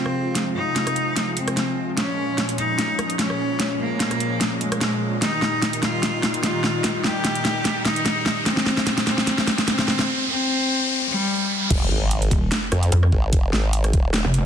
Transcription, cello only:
0.00 0.48 C4 loud
0.56 1.29 D#4 loud
1.37 1.90 C4 medium
1.97 2.51 C#4 loud
2.58 3.12 D#4 loud
3.19 3.72 C#4 loud
3.80 4.54 A#3 loud
4.61 5.14 G#3 medium
5.22 5.75 D#4 loud
5.83 6.36 F4 loud
6.43 6.97 F4 loud
7.04 7.78 G4 loud
7.85 8.39 D#4 loud
8.46 8.99 C4 loud
9.07 9.60 C4 loud
9.68 10.21 C4 loud
10.29 11.02 C4 loud
11.10 11.63 G3 loud

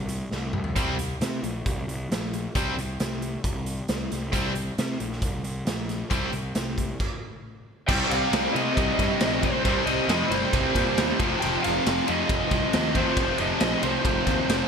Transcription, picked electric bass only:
0.00 0.23 C2 medium
0.32 0.50 C2 medium
0.54 0.72 C2 medium
0.76 1.13 C2 medium
1.21 1.39 C3 medium
1.43 1.61 A#1 medium
1.66 1.84 C2 medium
1.88 2.06 C2 medium
2.10 2.46 A#1 medium
2.55 2.73 C2 medium
2.78 2.96 C2 medium
3.00 3.36 C2 medium
3.44 3.80 C2 medium
3.89 4.07 C2 medium
4.12 4.30 C2 medium
4.33 4.69 C2 medium
4.78 4.96 C3 medium
5.00 5.18 A#1 medium
5.22 5.40 C2 medium
5.44 5.62 C2 medium
5.66 6.02 A#1 medium
6.11 6.29 C2 medium
6.33 6.51 C2 medium
6.55 6.91 C2 medium
7.89 8.02 C2 loud
8.12 8.25 C2 medium
8.33 8.47 C2 loud
8.55 8.68 C3 medium
8.77 8.90 C2 medium
8.99 9.12 G2 medium
9.21 9.48 A#1 medium
9.65 9.79 C2 loud
9.86 10.00 C2 medium
10.08 10.22 F2 medium
10.30 10.44 G1 medium
10.53 10.66 C2 medium
10.75 10.89 A#2 loud
10.98 11.11 D#2 loud
11.20 11.33 F1 medium
11.44 11.56 F1 loud
11.66 11.78 F1 loud
11.87 12.00 F1 loud
12.09 12.22 F2 medium
12.30 12.43 F1 medium
12.51 12.64 C2 loud
12.75 13.01 D#2 loud
13.17 13.30 F1 loud
13.40 13.53 F1 medium
13.61 13.74 A#1 medium
13.83 13.96 C2 medium
14.05 14.18 F1 medium
14.27 14.40 D#2 loud
14.48 14.61 F1 loud

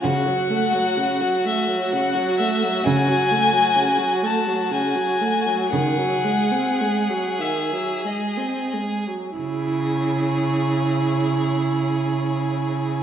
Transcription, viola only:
0.03 0.28 C#3 soft
0.27 0.52 F#3 soft
0.50 0.75 A3 soft
0.74 0.99 F#3 soft
0.97 1.22 C#3 soft
1.21 1.47 F#3 soft
1.46 1.69 A3 soft
1.67 1.94 F#3 soft
1.93 2.17 C#3 soft
2.15 2.41 F#3 soft
2.39 2.65 A3 soft
2.63 2.85 F#3 soft
2.86 3.10 C#3 soft
3.08 3.33 F#3 soft
3.31 3.54 A3 soft
3.53 3.78 F#3 soft
3.76 4.00 C#3 soft
3.99 4.24 F#3 soft
4.23 4.49 A3 soft
4.48 4.73 F#3 soft
4.71 4.98 C#3 soft
4.96 5.23 F#3 soft
5.21 5.49 A3 soft
5.47 5.72 F#3 soft
5.73 6.00 D#3 soft
5.98 6.26 F#3 soft
6.24 6.53 G#3 soft
6.52 6.82 C4 soft
6.81 7.11 G#3 soft
7.09 7.41 F#3 soft
7.39 7.74 D#3 soft
7.73 8.06 F#3 soft
8.05 8.39 G#3 soft
8.38 8.75 C4 soft
8.73 9.08 G#3 soft
9.07 9.39 F#3 soft
9.39 13.02 E4 soft

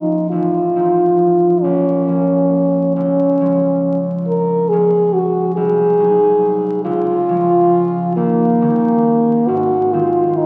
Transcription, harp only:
0.00 0.34 A#1 soft
0.00 0.75 F3 soft
0.00 0.34 C#4 soft
0.00 3.31 F4 soft
0.31 1.67 A1 soft
0.76 2.06 F3 soft
0.76 1.67 C4 soft
0.76 1.67 D#4 soft
1.64 2.99 A#1 soft
2.07 3.39 F3 soft
2.07 2.99 A#3 soft
2.07 3.40 C#4 soft
2.96 5.60 C#2 soft
3.40 4.70 F3 soft
3.40 4.71 G#3 soft
3.40 4.71 C#4 soft
4.72 5.60 F3 soft
4.72 5.99 G#3 soft
4.72 5.61 C#4 soft
5.57 6.88 C2 soft
5.99 6.88 F#3 soft
5.99 7.28 G#3 soft
5.99 6.89 D#4 soft
6.84 8.20 C#2 medium
7.29 8.20 F3 soft
7.29 8.20 G#3 soft
7.29 8.61 C#4 soft
8.17 9.52 D#2 soft
8.61 9.52 D#3 soft
8.61 9.52 G3 soft
8.61 9.52 C#4 soft
9.48 10.46 G#2 medium
9.93 10.46 D#3 soft
9.93 10.46 G#3 soft
9.93 10.46 C4 soft

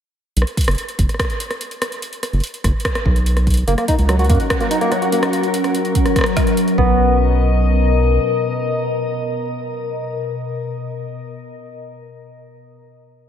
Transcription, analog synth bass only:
0.37 0.44 B1 medium
0.68 0.76 F#1 medium
0.99 1.07 F#1 medium
2.33 2.41 F#1 medium
2.64 2.72 F#1 medium
3.06 3.64 B1 medium
3.68 3.75 F#1 medium
3.99 4.31 C#2 medium
4.30 4.38 F#2 medium
6.78 8.19 B1 loud

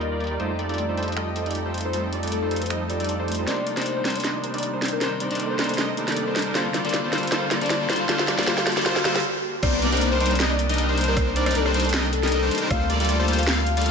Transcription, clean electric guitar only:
3.46 3.74 C3 medium
3.46 3.74 A#3 medium
3.46 3.75 D4 medium
3.46 3.75 D#4 medium
3.46 3.75 C5 medium
3.76 4.02 C3 medium
3.76 4.03 A#3 medium
3.76 4.03 D4 medium
3.76 4.03 D#4 medium
3.76 4.03 C5 medium
4.03 4.98 C3 medium
4.03 4.99 A#3 medium
4.03 4.99 D4 medium
4.03 5.00 D#4 medium
4.07 5.00 C5 loud
5.00 5.28 C3 medium
5.00 5.28 A#3 medium
5.00 5.28 D4 medium
5.00 5.29 D#4 medium
5.00 5.29 C5 medium
5.30 5.56 C3 medium
5.30 5.57 A#3 medium
5.30 5.57 D4 medium
5.30 5.57 D#4 medium
5.30 5.57 C5 loud
5.57 6.52 C3 medium
5.57 6.53 A#3 medium
5.57 6.53 D4 medium
5.57 6.54 D#4 medium
5.61 6.54 C5 loud
6.54 6.82 D3 medium
6.54 6.82 D4 medium
6.54 6.82 F4 medium
6.54 6.82 A4 medium
6.54 6.83 A#4 medium
6.54 6.83 C5 medium
6.84 7.10 D3 medium
6.84 7.10 D4 medium
6.84 7.11 F4 medium
6.84 7.11 A4 medium
6.84 7.11 A#4 medium
6.84 7.11 C5 medium
7.11 7.30 D3 medium
7.11 7.30 D4 medium
7.11 7.30 F4 medium
7.11 7.31 A#4 medium
7.11 7.32 C5 medium
7.31 7.59 D3 medium
7.31 7.59 D4 medium
7.31 7.59 F4 medium
7.31 7.59 A4 medium
7.31 7.60 A#4 medium
7.31 7.60 C5 medium
7.61 7.87 D3 medium
7.61 7.87 D4 medium
7.61 7.88 F4 medium
7.61 7.88 A4 medium
7.61 7.88 A#4 medium
7.61 7.88 C5 medium
7.88 8.07 D3 loud
7.88 8.07 D4 medium
7.88 8.07 F4 medium
7.88 8.08 A#4 medium
7.88 8.09 C5 loud
8.08 8.36 D3 medium
8.08 8.36 D4 medium
8.08 8.36 F4 medium
8.08 8.36 A4 medium
8.08 8.37 A#4 medium
8.08 8.37 C5 medium
8.37 8.45 D3 medium
8.37 8.46 D4 medium
8.37 8.46 F4 medium
8.37 8.46 A4 medium
8.37 8.46 A#4 medium
8.37 8.46 C5 medium
8.46 8.74 D3 medium
8.46 8.74 D4 medium
8.46 8.74 F4 medium
8.46 8.75 A4 medium
8.46 8.75 A#4 medium
8.46 8.75 C5 medium
8.76 8.84 D3 medium
8.76 8.84 D4 medium
8.76 8.84 F4 medium
8.76 8.84 A4 medium
8.76 8.85 A#4 medium
8.76 8.85 C5 medium
8.85 9.03 D3 medium
8.85 9.03 D4 medium
8.85 9.04 F4 medium
8.85 9.04 A4 medium
8.85 9.04 A#4 medium
8.85 9.04 C5 medium
9.04 9.22 D3 medium
9.04 9.23 D4 medium
9.04 9.23 F4 medium
9.04 9.23 A4 medium
9.04 9.23 A#4 medium
9.04 9.23 C5 medium

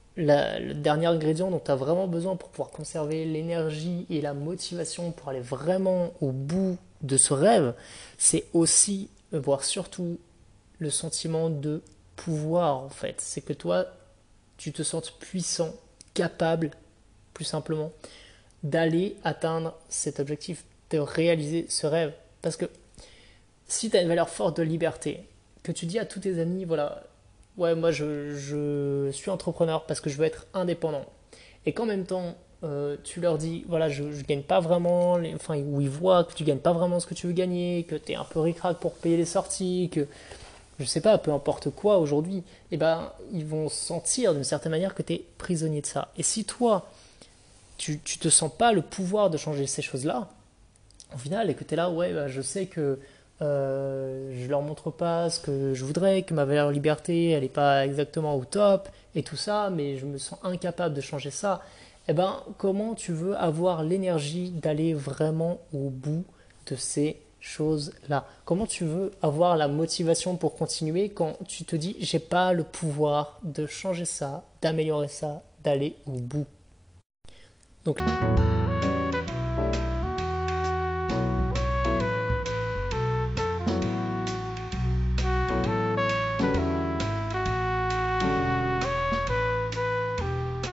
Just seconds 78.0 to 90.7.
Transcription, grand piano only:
78.22 78.79 F#3 medium
78.22 78.79 B3 medium
78.22 78.79 E4 medium
78.22 78.80 A4 medium
78.22 78.80 C#5 medium
78.82 79.09 G3 medium
78.82 79.09 C#4 medium
78.82 79.09 F#4 medium
78.82 79.09 B4 medium
78.82 79.09 D5 medium
79.57 79.71 A3 medium
79.57 79.72 D4 medium
79.57 79.72 G4 medium
79.57 79.72 C#5 medium
79.57 79.72 E5 medium
81.10 81.37 F#3 medium
81.10 81.37 B3 medium
81.10 81.37 E4 medium
81.10 81.37 A4 medium
81.10 81.37 C#5 medium
81.85 81.99 F#3 medium
81.85 81.99 B3 medium
81.85 81.99 E4 medium
81.85 81.99 A4 medium
81.85 81.99 E5 medium
83.68 84.25 F#3 medium
83.68 84.25 B3 medium
83.68 84.25 E4 medium
83.68 84.25 A4 medium
83.68 84.25 C#5 medium
85.49 86.06 F#3 medium
85.49 86.07 B3 medium
85.49 86.07 E4 medium
85.49 86.07 A4 medium
85.49 86.07 C#5 medium
86.39 86.97 D3 medium
86.39 86.97 G3 medium
86.39 86.97 C#4 medium
86.39 86.98 F#4 medium
86.39 86.98 A4 medium
88.21 88.79 D3 medium
88.21 88.79 G3 medium
88.21 88.79 C#4 medium
88.21 88.79 F#4 medium
88.21 88.79 A4 medium

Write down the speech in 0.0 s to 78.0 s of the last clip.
le dernier ingrédient dont tu as vraiment besoin pour pouvoir conserver l'énergie et la motivation pour aller vraiment au bout de ce rêve, c'est aussi, voire surtout, le sentiment de pouvoir en fait. C'est que toi, tu te sens puissant, capable, plus simplement, d'aller atteindre cet objectif, de réaliser ce rêve. Parce que si tu as une valeur forte de liberté, que tu dis à tous tes amis, voilà, ouais, moi je, suis entrepreneur parce que je veux être indépendant, et qu'en même temps, euh, tu leur dis, voilà, je, ne gagne pas vraiment, enfin, où ils voient que tu gagnes pas vraiment ce que tu veux gagner, que tu es un peu ricrac pour payer les sorties, que je sais pas, peu importe quoi aujourd'hui, eh ben, ils vont sentir d'une certaine manière que tu es prisonnier de ça. Et si toi, tu, tu te sens pas le pouvoir de changer ces choses-là, au final, et que tu es là, ouais, bah, je sais que euh, je leur montre pas ce que je voudrais, que ma valeur liberté, elle n'est pas exactement au top, et tout ça, mais je me sens incapable de changer ça, eh ben, comment tu veux avoir l'énergie d'aller vraiment au bout de ces choses-là Comment tu veux avoir la motivation pour continuer quand tu te dis j'ai pas le pouvoir de changer ça, d'améliorer ça, d'aller au bout? Donc